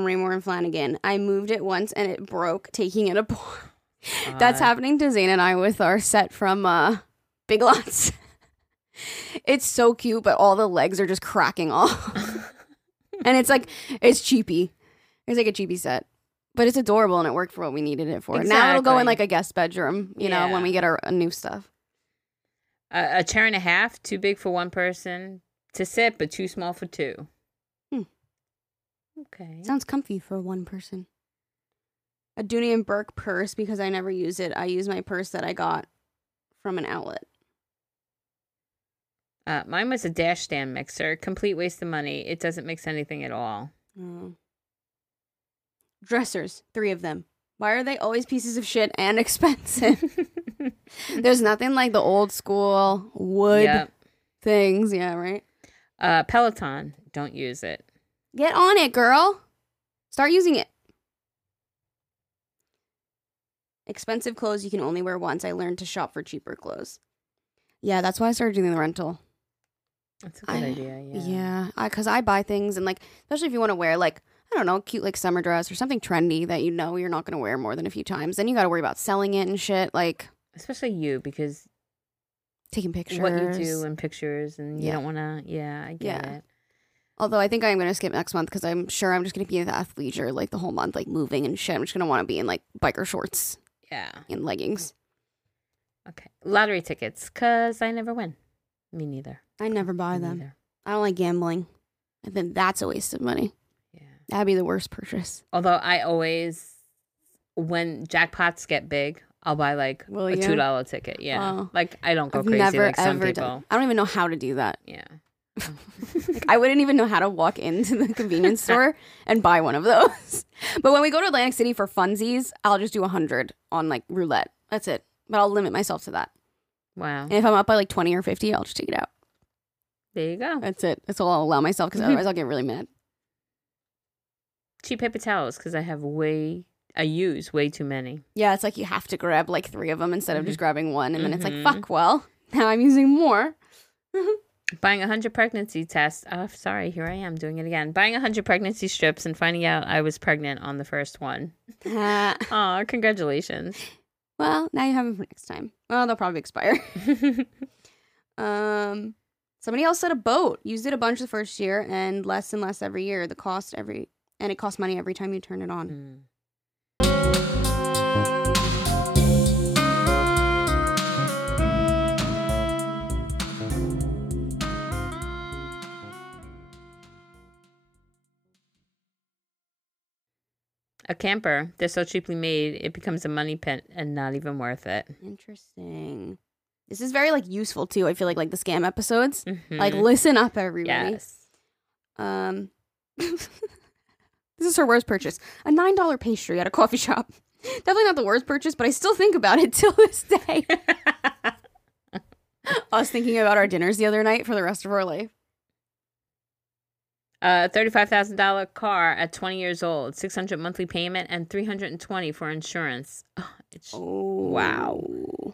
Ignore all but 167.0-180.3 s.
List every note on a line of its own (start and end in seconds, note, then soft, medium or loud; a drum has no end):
167.00 167.11 G#1 loud
167.00 169.11 D#3 medium
167.00 169.11 G#3 medium
167.00 169.12 F#4 medium
167.00 169.12 C5 medium
167.00 snare medium
167.00 closed hi-hat medium
167.00 tambourine medium
167.05 167.39 C#4 medium
167.23 167.31 C2 medium
167.23 closed hi-hat medium
167.34 167.42 G#1 soft
167.34 snare loud
167.34 clap medium
167.34 closed hi-hat medium
167.34 tambourine medium
167.54 167.76 G#1 medium
167.64 168.82 C4 medium
167.64 open hi-hat medium
167.64 tambourine medium
167.85 closed hi-hat medium
167.95 168.02 G#2 soft
167.95 closed hi-hat medium
167.95 tambourine medium
168.15 168.22 G#2 loud
168.25 closed hi-hat medium
168.45 168.53 G#1 medium
168.45 closed hi-hat medium
168.55 168.78 G#1 medium
168.55 168.83 C6 medium
168.55 snare loud
168.55 clap medium
168.55 closed hi-hat medium
168.55 tambourine medium
168.85 169.00 F1 loud
168.85 169.14 F5 medium
168.85 open hi-hat medium
168.85 tambourine medium
169.06 closed hi-hat medium
169.15 169.38 C#2 loud
169.15 171.54 C#3 medium
169.15 171.54 G#3 medium
169.15 171.55 F4 medium
169.15 171.54 C5 medium
169.15 kick loud
169.15 closed hi-hat medium
169.15 crash loud
169.15 tambourine medium
169.46 kick medium
169.46 closed hi-hat medium
169.46 tambourine medium
169.66 169.70 C#2 medium
169.66 closed hi-hat medium
169.76 169.91 C#2 medium
169.76 170.08 D#4 loud
169.76 snare loud
169.76 clap medium
169.76 closed hi-hat medium
169.76 tambourine medium
170.06 170.22 C#3 loud
170.06 170.69 F4 loud
170.06 kick loud
170.06 open hi-hat medium
170.06 tambourine medium
170.27 closed hi-hat soft
170.37 kick loud
170.37 closed hi-hat loud
170.37 tambourine medium
170.57 170.61 C#2 soft
170.67 170.82 C#2 medium
170.67 171.30 D#4 loud
170.67 kick medium
170.67 closed hi-hat medium
170.67 tambourine medium
170.87 closed hi-hat medium
170.97 snare loud
170.97 clap medium
170.97 closed hi-hat medium
170.97 tambourine medium
171.18 171.25 C#3 loud
171.28 171.60 C#4 medium
171.28 open hi-hat medium
171.48 171.56 G#1 loud
171.48 closed hi-hat medium
171.57 171.81 A1 loud
171.57 173.66 C#3 medium
171.57 173.66 G#3 medium
171.57 173.67 A3 medium
171.57 172.19 E4 loud
171.57 173.67 E4 medium
171.57 kick loud
171.57 closed hi-hat medium
171.88 kick medium
171.88 closed hi-hat medium
172.08 172.13 A1 soft
172.08 closed hi-hat medium
172.18 172.34 A1 medium
172.18 173.36 E4 medium
172.18 snare loud
172.18 clap medium
172.18 closed hi-hat medium
172.49 172.64 A2 loud
172.49 kick loud
172.49 open hi-hat medium
172.69 closed hi-hat soft
172.79 closed hi-hat loud
173.00 173.04 A1 soft
173.09 173.24 A1 medium
173.09 kick medium
173.09 closed hi-hat medium
173.30 kick medium
173.30 closed hi-hat medium
173.40 snare loud
173.40 clap medium
173.40 closed hi-hat medium
173.60 173.68 A2 loud
173.69 174.15 G#1 loud
173.69 176.08 C#3 medium
173.69 176.09 G#3 medium
173.69 176.09 C4 medium
173.69 176.09 F4 medium
173.69 kick medium
173.69 open hi-hat medium
173.90 closed hi-hat medium
174.01 kick loud
174.01 closed hi-hat medium
174.31 kick medium
174.31 closed hi-hat medium
174.51 174.55 G#1 soft
174.51 closed hi-hat medium
174.61 174.76 G#1 medium
174.61 174.93 D#4 medium
174.61 snare loud
174.61 clap medium
174.61 closed hi-hat medium
174.92 175.06 G#2 loud
174.92 175.11 F4 medium
174.92 kick medium
174.92 open hi-hat medium
175.12 176.14 F4 loud
175.12 closed hi-hat soft
175.22 kick loud
175.22 closed hi-hat medium
175.42 175.46 C#2 soft
175.52 175.67 C#2 medium
175.52 kick medium
175.52 closed hi-hat medium
175.72 closed hi-hat medium
175.82 snare loud
175.82 clap medium
175.82 closed hi-hat medium
176.02 176.10 G#2 loud
176.12 176.40 F#4 loud
176.12 open hi-hat medium
176.33 176.41 F1 medium
176.33 closed hi-hat medium
176.39 178.81 C#3 medium
176.39 178.81 F#3 medium
176.39 176.44 E4 medium
176.39 178.25 F4 loud
176.43 176.66 F#1 loud
176.43 178.81 A#3 medium
176.43 178.82 F4 medium
176.43 kick loud
176.43 closed hi-hat medium
176.73 kick medium
176.73 snare medium
176.73 closed hi-hat medium
176.93 176.97 F#1 soft
176.93 closed hi-hat medium
177.03 177.18 F#1 medium
177.03 snare loud
177.03 clap medium
177.03 closed hi-hat medium
177.34 177.49 F#2 loud
177.34 kick loud
177.34 open hi-hat medium
177.54 closed hi-hat soft
177.64 snare medium
177.64 closed hi-hat medium
177.84 177.88 F#1 soft
177.94 178.09 F#1 medium
177.94 closed hi-hat medium
178.14 closed hi-hat medium
178.24 closed hi-hat medium
178.45 178.53 F#2 medium
178.54 snare loud
178.54 open hi-hat medium
178.75 178.83 F1 medium
178.75 snare medium
178.75 closed hi-hat medium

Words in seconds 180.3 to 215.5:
A camper. They're so cheaply made, it becomes a money pit and not even worth it. Interesting. This is very like useful too. I feel like like the scam episodes. Mhm. Like listen up, everybody. yes. Um, this is her worst purchase: a nine dollar pastry at a coffee shop. Definitely not the worst purchase, but I still think about it till this day. I was thinking about our dinners the other night for the rest of our life. A thirty-five thousand dollar car at twenty years old, six hundred monthly payment, and three hundred and twenty for insurance. Oh, it's Oh Wow.